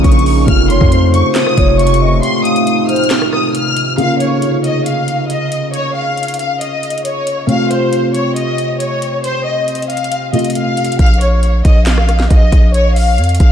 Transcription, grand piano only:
Already playing: C#3 A#3 F4
0.46 C3 A3 F4
3.97 C#3 A#3 F4
7.47 C3 A3 F4
10.32 C3 A3 F4

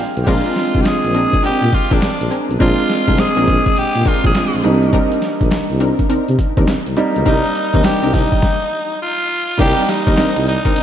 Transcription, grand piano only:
Already playing: G#3 C4 D4 F4 F5 G5 G#5 A#5 C6
0.26 G#3 C4 D4 F4
2.59 G#3 C4 D4 F4
4.34 G#3 C4 D4 F4
4.63 G3 A#3 D4 D#4
6.97 G3 A#3 D#4 D5
7.84 G3 A#3 D4 D#4
9.58 G3 A#3 D#4 D5

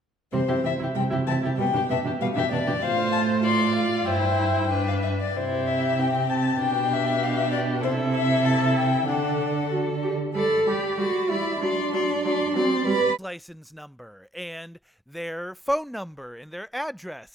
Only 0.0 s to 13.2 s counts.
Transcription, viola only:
0.32 G3
0.48 E4
0.63 C4
0.79 E4
0.94 G3
1.10 E4
1.27 C4
1.42 E4
1.57 G3
1.73 D4
1.89 B3
2.04 D4
2.20 G3
2.35 D4
2.51 B3
2.67 D4
2.81 F4
3.43 F4
4.06 E4
4.70 D4
5.35 E4
5.99 C4
6.61 D4
7.82 E4
9.08 D4
9.71 F#4
10.03 G4
10.35 G3
10.66 G3
10.98 G3
11.29 G3
11.62 F#3
11.93 F#3
12.25 F#3
12.56 F#3
12.86 G3

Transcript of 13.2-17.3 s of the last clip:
license number and their phone number and their address